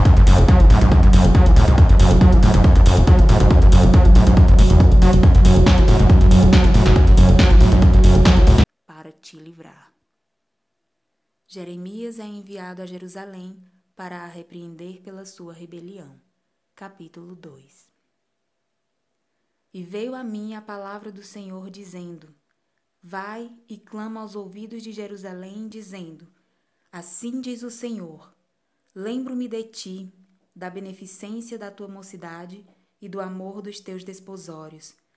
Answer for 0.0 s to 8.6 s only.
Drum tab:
HH |xxoxxxoxxxoxxxox|xxoxxxoxxxoxxxox|xxoxxxoxxxoxxxox|xxoxxxoxxxoxxxox|
SD |----------------|----------------|----------------|----o-------o--o|
BD |o---o---o---o---|o---o---o---o---|o---o---o---o---|o---o---o---o---|

HH |xxoxxxoxxxoxxxox|
SD |----o-------o--o|
BD |o---o---o---o---|